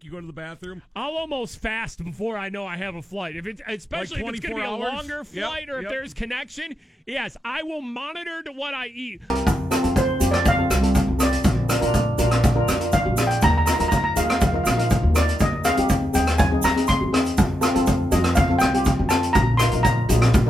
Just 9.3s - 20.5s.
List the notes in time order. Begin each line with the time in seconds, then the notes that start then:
Already playing: C4 E4 G4
9.35 closed hi-hat
9.47 F2, kick, closed hi-hat, shaker
9.71 C4 F4 A4, cross-stick, closed hi-hat, shaker
9.83 F2 C4 F4 A4, closed hi-hat, shaker
9.96 C5, kick, closed hi-hat, shaker
10.19 F2 C4 F4 G4, closed hi-hat, shaker
10.31 D5, cross-stick, closed hi-hat, shaker
10.45 F5, kick, closed hi-hat, shaker
10.58 C4 F4 A4
10.70 C2, cross-stick, closed hi-hat, shaker
10.82 C4 F4 A4, closed hi-hat
10.95 kick, closed hi-hat, shaker
11.08 C2
11.19 C4 F4 A4, cross-stick, closed hi-hat, shaker
11.23 D5
11.32 closed hi-hat, shaker
11.44 A#1, kick, closed hi-hat, shaker
11.69 D4 F4 A#4, cross-stick, closed hi-hat, shaker
11.81 A#1 D4 F4 A#4, closed hi-hat, shaker
11.94 kick, closed hi-hat, shaker
12.18 A#1 D4 F4 A#4, closed hi-hat, shaker
12.31 cross-stick, closed hi-hat, shaker
12.44 kick, closed hi-hat, shaker
12.55 D4 F4 A#4
12.68 F2, cross-stick, closed hi-hat, shaker
12.80 D4 F4 A#4, closed hi-hat, shaker
12.92 F5, kick, closed hi-hat, shaker
13.06 A#1
13.17 D4 F4 G#4, cross-stick, closed hi-hat, shaker
13.27 G5, closed hi-hat, shaker
13.41 D#2 A#5, kick, closed hi-hat, shaker
13.50 A#5
13.57 A#5
13.66 D#4 F4 A#4 A#5, cross-stick, closed hi-hat, shaker
13.73 A#5
13.79 D#2 D#4 F4 A#4 A#5, closed hi-hat, shaker
13.88 A#5, kick, closed hi-hat, shaker
13.96 A#5
14.04 A#5
14.16 D#2 D#4 F4 G#4 F5, closed hi-hat, shaker
14.25 F5
14.30 F5, cross-stick, closed hi-hat, shaker
14.40 F5, kick, closed hi-hat, shaker
14.47 F5
14.54 D#4 F4 A#4 F5
14.64 A#1 F5, cross-stick, closed hi-hat, shaker
14.71 F5
14.78 D#4 F4 A#4 F5, closed hi-hat
14.90 kick, closed hi-hat, shaker
15.03 D#2
15.15 D#4 F4 A#4 D5, cross-stick, closed hi-hat, shaker
15.28 closed hi-hat, shaker
15.39 D#2 D#5, kick, closed hi-hat, shaker
15.64 C4 D#4 G#4 F5, cross-stick, closed hi-hat, shaker
15.77 D#2 C4 D#4 G4, closed hi-hat, shaker
15.89 kick, closed hi-hat, shaker
16.13 D#2 C4 D#4 G#4 G5, closed hi-hat, shaker
16.26 cross-stick, closed hi-hat, shaker
16.38 G#5, kick, closed hi-hat, shaker
16.51 C4 D#4 G#4
16.62 D#2 A#5, cross-stick, closed hi-hat, shaker
16.76 C4 D#4 G#4, closed hi-hat
16.87 C6, kick, closed hi-hat, shaker
17.01 E2
17.13 C4 D#4 G#4, cross-stick, closed hi-hat
17.25 closed hi-hat, shaker
17.37 F2, kick, closed hi-hat, shaker
17.61 C4 F4 A4, cross-stick, closed hi-hat, shaker
17.75 F2 C4 F4 A4, closed hi-hat, shaker
17.86 kick, closed hi-hat, shaker
18.11 F2 C4 F4 A4 D#5, closed hi-hat, shaker
18.24 cross-stick, closed hi-hat, shaker
18.35 F5, kick, closed hi-hat, shaker
18.49 C4 F4 A4
18.59 C2 G5, cross-stick, closed hi-hat, shaker
18.74 C4 F4 G4, closed hi-hat
18.85 kick, closed hi-hat, shaker
18.99 F2
19.09 C4 F4 A4 A5, cross-stick, closed hi-hat, shaker
19.23 closed hi-hat, shaker
19.33 A#1 A#5, kick, closed hi-hat, shaker
19.57 D#4 F4 A#4 C6, cross-stick, closed hi-hat, shaker
19.71 A#1 D#4 F4 A#4, closed hi-hat
19.83 A#5, kick, closed hi-hat, shaker
20.09 A#1 D#4 F4 G#4, closed hi-hat, shaker
20.22 cross-stick, closed hi-hat, shaker
20.33 A#1, kick, closed hi-hat, shaker
20.46 D4 A#4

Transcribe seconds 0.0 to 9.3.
you go to the bathroom? I'll almost fast before I know I have a flight. If it's especially Like if it's going to be a 24 hours? longer Yep, flight or if yep. there's connection, yes, I will monitor to what I eat.